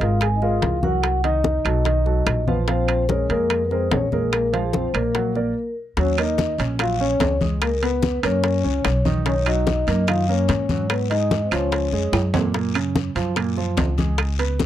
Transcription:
0.00 upright bass G#1, grand piano G#3 G#4 A#4, trombone F4, vibraphone F5, high conga, high timbale
0.21 trombone G#4, vibraphone G#5, high bongo, high conga, high timbale, claves
0.35 trombone D#4, vibraphone D#5
0.42 grand piano G#3 G#4 A#4, trombone F4, vibraphone F5, high bongo, high conga
0.62 upright bass C2, high bongo, low bongo, high conga, high timbale
0.83 grand piano F#3 F#4 A#4, trombone F#4, vibraphone F#5, high bongo, high conga
1.03 high bongo, high conga, high timbale, claves
1.24 grand piano D#3 D#4 D#5, trombone D#4, vibraphone D#5, high bongo, high conga, high timbale
1.44 high bongo, high conga
1.65 upright bass B1, grand piano F#3 F#4 A4, high timbale, claves
1.85 grand piano D#3 D#4 D#5, high bongo, high conga, high timbale
2.06 grand piano F#3 F#4 A4, high bongo, high conga
2.26 upright bass A#1, high bongo, low bongo, high conga, high timbale, claves
2.47 grand piano F3 F4 F5, trombone B3, vibraphone B4, high conga
2.68 grand piano F3 F4 F5, trombone C4, vibraphone C5, high bongo, high conga, high timbale
2.88 high bongo, high conga, high timbale, claves
3.09 grand piano G#3 G#4 A#4, trombone C#4, vibraphone C#5, high bongo, high conga
3.29 upright bass F2, grand piano G#3 G#4 A#4, trombone A#3, vibraphone A#4, high conga, high timbale
3.50 high bongo, high conga, high timbale, claves
3.66 trombone B3, vibraphone B4
3.71 grand piano G#3 G#4 A#4, trombone C4, vibraphone C5, high bongo, high conga
3.91 upright bass A#1, trombone C#4, vibraphone C#5, high bongo, low bongo, high conga, high timbale, low timbale
4.12 grand piano G#3 G#4 A#4, trombone A#3, vibraphone A#4, high bongo, high conga
4.33 trombone A#3, vibraphone A#4, high bongo, high conga, high timbale, claves
4.53 grand piano F3 F4 F5, trombone G#3, vibraphone G#4, high bongo, high conga, high timbale
4.73 trombone C4, vibraphone C5, high bongo, high conga
4.94 upright bass A#1, grand piano A#3 A#4 D5, trombone A#3, vibraphone A#4, high timbale, claves
5.15 grand piano F#3 F#4 F#5, high bongo, high conga, high timbale
5.35 grand piano A#3 A#4 D5, high bongo, high conga
5.97 upright bass D#2, grand piano F#3 F#4, trombone C#4, vibraphone C#5, high bongo, high conga, high timbale, long guiro
6.18 grand piano A#3 A#4, trombone D#4, high bongo, high conga, high timbale, claves
6.38 high bongo, high conga, short guiro
6.58 upright bass A#1, grand piano C#4 C#5, high conga, high timbale, short guiro
6.79 grand piano F#3 F#4, trombone F4, vibraphone F5, high bongo, high conga, high timbale, long guiro, claves
7.00 grand piano C#4 C#5, trombone C#4, vibraphone C#5, high bongo, high conga
7.20 upright bass C#2, high bongo, low bongo, high conga, high timbale, low timbale, short guiro
7.41 grand piano G#3 G#4, high bongo, high conga, short guiro
7.61 trombone A#3, vibraphone A#4, high bongo, high conga, high timbale, long guiro, claves
7.82 grand piano B3 B4, trombone B3, high bongo, high conga, high timbale
8.03 high bongo, high conga, short guiro
8.23 upright bass F#2, grand piano A#3 A#4, trombone C#4, vibraphone C#5, high timbale, short guiro, claves
8.44 high bongo, high conga, high timbale, long guiro
8.64 upright bass C#2, grand piano C#4 C#5, high bongo, high conga
8.85 upright bass B1, high bongo, low bongo, high conga, high timbale, short guiro, claves
9.05 grand piano D#3 D#4, high conga, short guiro
9.26 grand piano D#3 D#4, trombone C#4, vibraphone C#5, high bongo, high conga, high timbale, long guiro
9.46 grand piano F#3 F#4, trombone D#4, high bongo, high conga, high timbale, claves
9.67 high bongo, high conga, short guiro
9.87 upright bass F#2, grand piano A#3 A#4, high conga, high timbale, short guiro
10.07 grand piano D#3 D#4, trombone F4, vibraphone F5, high bongo, high conga, high timbale, long guiro, claves
10.29 grand piano A#3 A#4, trombone C#4, vibraphone C#5, high bongo, high conga
10.48 upright bass G#2, high bongo, low bongo, high conga, high timbale, short guiro
10.69 grand piano F#3 F#4, high bongo, high conga, short guiro
10.90 trombone B3, vibraphone B4, high bongo, high conga, high timbale, long guiro, claves
11.10 grand piano G#3 G#4, trombone D#4, vibraphone D#5, high bongo, high conga, high timbale
11.31 high bongo, high conga, short guiro
11.44 trombone C4, vibraphone C5
11.51 upright bass C#2, grand piano F3 F4, trombone C#4, vibraphone C#5, high timbale, short guiro, claves
11.72 high bongo, high conga, high timbale, long guiro
11.92 upright bass F2, grand piano G#3 G#4, high bongo, high conga
12.12 upright bass F#2, high bongo, low bongo, high conga, high timbale, short guiro, claves
12.34 grand piano A#2 A#3, high conga, low timbale, short guiro
12.54 grand piano A#2 A#3, high bongo, high conga, high timbale, long guiro
12.74 grand piano C#3 C#4, high bongo, high conga, high timbale, claves
12.96 high bongo, high conga, short guiro
13.15 upright bass F#2, grand piano F3 F4, high conga, high timbale, short guiro
13.36 grand piano A#2 A#3, high bongo, high conga, high timbale, long guiro, claves
13.57 grand piano F3 F4, high bongo, high conga
13.77 upright bass C#2, high bongo, low bongo, high conga, high timbale, low timbale, short guiro
13.98 grand piano G#3 G#4, high bongo, high conga, short guiro
14.18 high bongo, high conga, high timbale, long guiro, claves
14.39 grand piano B3 B4, high bongo, high conga, high timbale
14.59 high bongo, high conga, short guiro

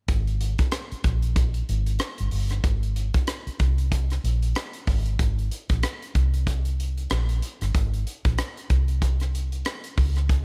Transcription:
0.08 fingered electric bass G#1, kick, closed hi-hat
0.27 closed hi-hat
0.41 closed hi-hat
0.58 muted fingered electric bass stroke, kick, closed hi-hat
0.72 cross-stick, closed hi-hat
0.92 muted fingered electric bass stroke, closed hi-hat
1.04 fingered electric bass A#1, kick, closed hi-hat
1.22 closed hi-hat
1.36 kick, closed hi-hat
1.54 closed hi-hat
1.69 fingered electric bass G#1, closed hi-hat
1.86 closed hi-hat
1.99 cross-stick, closed hi-hat
2.18 fingered electric bass G1, closed hi-hat
2.31 fingered electric bass G1, open hi-hat
2.50 cross-stick, closed hi-hat
2.64 fingered electric bass G#1, kick, closed hi-hat
2.83 closed hi-hat
2.96 closed hi-hat
3.14 kick, closed hi-hat
3.27 cross-stick, closed hi-hat
3.47 muted fingered electric bass stroke, closed hi-hat
3.59 fingered electric bass C2, kick, closed hi-hat
3.78 closed hi-hat
3.92 kick, closed hi-hat
4.10 cross-stick, closed hi-hat
4.24 fingered electric bass A#1, closed hi-hat
4.42 closed hi-hat
4.55 cross-stick, closed hi-hat
4.73 closed hi-hat
4.87 fingered electric bass G#1, kick, open hi-hat
5.06 closed hi-hat
5.19 fingered electric bass G#1, kick, closed hi-hat
5.39 closed hi-hat
5.51 closed hi-hat
5.69 fingered electric bass A#1, kick, closed hi-hat
5.83 cross-stick, closed hi-hat
6.02 closed hi-hat
6.15 fingered electric bass C2, kick, closed hi-hat
6.34 closed hi-hat
6.47 kick, closed hi-hat
6.65 closed hi-hat
6.80 closed hi-hat
6.98 closed hi-hat
7.10 fingered electric bass A#1, cross-stick, closed hi-hat
7.29 closed hi-hat
7.42 closed hi-hat
7.61 fingered electric bass G1, cross-stick, closed hi-hat
7.75 fingered electric bass G#1, kick, closed hi-hat
7.94 closed hi-hat
8.07 closed hi-hat
8.25 fingered electric bass A#1, kick, closed hi-hat
8.38 cross-stick, closed hi-hat
8.57 closed hi-hat
8.70 fingered electric bass C2, kick, closed hi-hat
8.88 closed hi-hat
9.02 kick, closed hi-hat
9.20 cross-stick, closed hi-hat
9.35 closed hi-hat
9.52 closed hi-hat
9.65 cross-stick, closed hi-hat
9.84 closed hi-hat
9.97 fingered electric bass C#2, kick, open hi-hat
10.16 cross-stick, closed hi-hat
10.29 kick, closed hi-hat

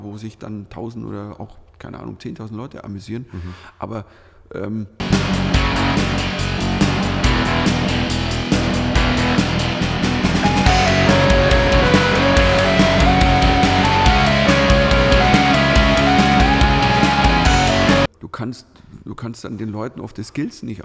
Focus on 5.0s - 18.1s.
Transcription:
Already playing: distorted electric guitar F#2 C#3 F#3
5.10 fingered electric bass F#1, snare, closed hi-hat
5.31 fingered electric bass F#1, closed hi-hat
5.54 fingered electric bass F#1, overdriven electric guitar F#2 C#3 F#3, kick, closed hi-hat
5.74 fingered electric bass F#1, overdriven electric guitar F#2 C#3 F#3, closed hi-hat
5.97 fingered electric bass F#1, snare, closed hi-hat
6.18 distorted electric guitar F#2 C#3 F#3, closed hi-hat
6.39 fingered electric bass F#1, closed hi-hat
6.60 fingered electric bass F#1, closed hi-hat
6.81 fingered electric bass F#1, snare, closed hi-hat
7.03 fingered electric bass F#1, closed hi-hat
7.23 fingered electric bass E1, overdriven electric guitar E2 B2 E3, kick, closed hi-hat
7.45 fingered electric bass E1, overdriven electric guitar E2 B2 E3, closed hi-hat
7.66 fingered electric bass E1, snare, closed hi-hat
7.88 fingered electric bass E1, distorted electric guitar E2 B2 E3, closed hi-hat
8.09 fingered electric bass E1, closed hi-hat
8.31 closed hi-hat
8.52 fingered electric bass E1, snare, closed hi-hat
8.74 fingered electric bass E1, closed hi-hat
8.96 fingered electric bass E1, overdriven electric guitar E2 B2 E3, kick, closed hi-hat
9.16 fingered electric bass E1, overdriven electric guitar E2 B2 E3, closed hi-hat
9.38 fingered electric bass E1, snare, closed hi-hat
9.59 distorted electric guitar E2 B2 E3, closed hi-hat
9.81 fingered electric bass E1, snare
10.02 fingered electric bass E1, snare
10.24 fingered electric bass E1, snare
10.34 snare
10.44 fingered electric bass F1, lead electric guitar G#5, snare
10.55 snare
10.66 fingered electric bass F#1, overdriven electric guitar F#2 C#3 F#3, lead electric guitar F#5, kick, crash
10.86 lead electric guitar E5, ride
11.07 fingered electric bass F#1, overdriven electric guitar F#2 C#3 F#3, lead electric guitar C#5, snare, ride
11.20 snare
11.30 fingered electric bass F#1, overdriven electric guitar F#2 C#3 F#3, kick, ride
11.50 fingered electric bass E1, overdriven electric guitar F#2 C#3 F#3, lead electric guitar C#5, kick, ride
11.72 fingered electric bass E1, distorted electric guitar F#2 C#3 F#3, kick, ride
11.82 lead electric guitar B4, snare
11.94 fingered electric bass F#1, overdriven electric guitar F#2 C#3 F#3, snare, ride
12.14 fingered electric bass F#1, overdriven electric guitar F#2 C#3 F#3, lead electric guitar C#5, ride
12.37 fingered electric bass F#1, overdriven electric guitar F#2 C#3 F#3, kick, ride
12.57 fingered electric bass F#1, ride
12.66 lead electric guitar E5
12.78 fingered electric bass F#1, overdriven electric guitar F#2 C#3 F#3, snare, ride
12.98 fingered electric bass F#1, overdriven electric guitar F#2 C#3 F#3, lead electric guitar F#5, kick, ride
13.21 fingered electric bass F#1, overdriven electric guitar F#2 C#3 F#3, kick, ride
13.42 fingered electric bass E1, distorted electric guitar F#2 C#3 F#3, kick, ride
13.63 fingered electric bass F#1, overdriven electric guitar F#2 C#3 F#3, snare, ride
13.83 fingered electric bass F#1, overdriven electric guitar F#2 C#3 F#3, lead electric guitar A5, ride
14.05 fingered electric bass C#2, overdriven electric guitar C#3 G#3 C#4, lead electric guitar F#5, kick, ride
14.26 lead electric guitar E5, ride
14.47 fingered electric bass C#2, overdriven electric guitar C#3 G#3, lead electric guitar C#5, snare, ride
14.51 overdriven electric guitar C#4
14.69 fingered electric bass C#2, overdriven electric guitar C#3 G#3 C#4, kick, ride
14.89 fingered electric bass B1, overdriven electric guitar C#3 G#3 C#4, lead electric guitar C#5, kick, ride
15.11 fingered electric bass B1, distorted electric guitar C#3 G#3 C#4, kick, ride
15.20 lead electric guitar F#5, snare
15.33 fingered electric bass C#2, overdriven electric guitar C#3 G#3 C#4, snare, ride
15.53 fingered electric bass C#2, overdriven electric guitar C#3 G#3 C#4, lead electric guitar E5, ride
15.75 fingered electric bass C#2, overdriven electric guitar C#3 G#3 C#4, kick, ride
15.97 fingered electric bass C#2, ride
16.07 lead electric guitar F#5
16.17 fingered electric bass C#2, overdriven electric guitar C#3 G#3 C#4, snare, ride
16.30 snare
16.39 fingered electric bass C#2, overdriven electric guitar C#3 G#3 C#4, lead electric guitar G#5, kick, ride
16.60 fingered electric bass C#2, overdriven electric guitar C#3 G#3 C#4, kick, ride
16.82 fingered electric bass B1, distorted electric guitar C#3 G#3 C#4, ride
16.93 snare
17.03 fingered electric bass C#2, overdriven electric guitar C#3 G#3 C#4, snare, ride
17.23 fingered electric bass E2, overdriven electric guitar C#3 G#3 C#4, lead electric guitar G#5, kick, ride
17.45 fingered electric bass F#1, overdriven electric guitar F#2 C#3 F#3, tonewheel organ F#3 C#4 G#4, lead electric guitar F#5, kick, crash
17.67 lead electric guitar E5, ride
17.88 fingered electric bass F#1, overdriven electric guitar F#2 C#3 F#3, lead electric guitar C#5, snare, ride

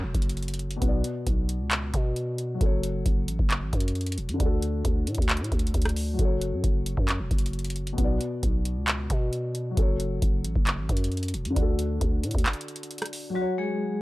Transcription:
Already playing: grand piano F#3 F#4 A4 C#5
0.03 808-style bass E1
0.14 808-style bass F#1, kick, closed hi-hat
0.22 closed hi-hat
0.29 closed hi-hat
0.37 closed hi-hat
0.43 closed hi-hat
0.48 closed hi-hat
0.54 closed hi-hat
0.59 closed hi-hat
0.71 closed hi-hat
0.77 grand piano B2 B3
0.82 808-style bass B1, grand piano F#4, kick, closed hi-hat
0.88 grand piano D5
1.04 closed hi-hat
1.27 808-style bass B1, kick, closed hi-hat
1.49 closed hi-hat
1.60 808-style bass C#2
1.71 clap, closed hi-hat
1.94 808-style bass B2, kick, closed hi-hat
2.16 closed hi-hat
2.38 closed hi-hat
2.54 grand piano F#3 F#4
2.61 808-style bass F#1, grand piano A4, kick, closed hi-hat
2.66 grand piano C#5
2.83 closed hi-hat
3.06 808-style bass F#1, kick, closed hi-hat
3.28 808-style bass A1, closed hi-hat
3.39 808-style bass F#1, kick
3.51 clap, closed hi-hat
3.62 808-style bass G#1
3.73 808-style bass F#2, kick, closed hi-hat
3.80 closed hi-hat
3.88 closed hi-hat
3.95 closed hi-hat
4.01 closed hi-hat
4.06 closed hi-hat
4.12 closed hi-hat
4.18 808-style bass E1, closed hi-hat
4.29 808-style bass F#2, closed hi-hat
4.34 grand piano D3 D4
4.40 808-style bass D2, grand piano F#4, kick, closed hi-hat
4.45 grand piano A4
4.62 closed hi-hat
4.85 808-style bass D2, kick, closed hi-hat
5.07 808-style bass A2, closed hi-hat
5.15 808-style bass D2, kick, closed hi-hat
5.22 closed hi-hat
5.29 clap, closed hi-hat
5.37 808-style bass A2, closed hi-hat
5.44 closed hi-hat
5.52 808-style bass D2, kick, closed hi-hat
5.59 closed hi-hat
5.67 closed hi-hat
5.74 808-style bass D2, kick, closed hi-hat
5.82 cross-stick, closed hi-hat
5.85 closed hi-hat
5.89 closed hi-hat
5.96 open hi-hat
6.13 grand piano F#3 F#4
6.19 808-style bass F#1, grand piano A4, kick, closed hi-hat
6.25 grand piano C#5
6.41 closed hi-hat
6.53 808-style bass F#2
6.64 808-style bass F#1, kick, closed hi-hat
6.86 closed hi-hat
6.97 808-style bass F#2, kick
7.09 clap, closed hi-hat
7.20 808-style bass E1
7.31 808-style bass F#1, kick, closed hi-hat
7.38 closed hi-hat
7.46 closed hi-hat
7.53 closed hi-hat
7.59 closed hi-hat
7.64 closed hi-hat
7.70 closed hi-hat
7.76 closed hi-hat
7.87 closed hi-hat
7.93 grand piano B2 B3
7.98 808-style bass B1, grand piano F#4, kick, closed hi-hat
8.04 grand piano D5
8.21 closed hi-hat
8.43 808-style bass B1, kick, closed hi-hat
8.65 closed hi-hat
8.76 808-style bass C#2
8.88 clap, closed hi-hat
9.10 808-style bass B2, kick, closed hi-hat
9.33 closed hi-hat
9.55 closed hi-hat
9.71 grand piano F#3 F#4
9.77 808-style bass F#1, grand piano A4, kick, closed hi-hat
9.82 grand piano C#5
10.00 closed hi-hat
10.22 808-style bass F#1, kick, closed hi-hat
10.44 808-style bass A1, closed hi-hat
10.56 808-style bass F#1, kick
10.67 clap, closed hi-hat
10.78 808-style bass G#1
10.89 808-style bass F#2, kick, closed hi-hat
10.97 closed hi-hat
11.04 closed hi-hat
11.12 closed hi-hat
11.17 closed hi-hat
11.23 closed hi-hat
11.28 closed hi-hat
11.34 808-style bass E1, closed hi-hat
11.45 808-style bass F#2, closed hi-hat
11.50 grand piano D3 D4
11.56 808-style bass D2, grand piano F#4, kick, closed hi-hat
11.62 grand piano A4
11.79 closed hi-hat
12.01 808-style bass D2, kick, closed hi-hat
12.24 808-style bass A2, closed hi-hat
12.31 808-style bass D2, kick, closed hi-hat
12.38 closed hi-hat
12.46 clap, closed hi-hat
12.53 closed hi-hat
12.61 closed hi-hat
12.68 closed hi-hat
12.76 closed hi-hat
12.83 closed hi-hat
12.91 closed hi-hat
12.98 cross-stick, closed hi-hat
13.02 closed hi-hat
13.06 closed hi-hat
13.13 open hi-hat
13.30 grand piano F#3 F#4
13.35 vibraphone F#3 F#4
13.41 grand piano C#5
13.58 vibraphone G#3 G#4

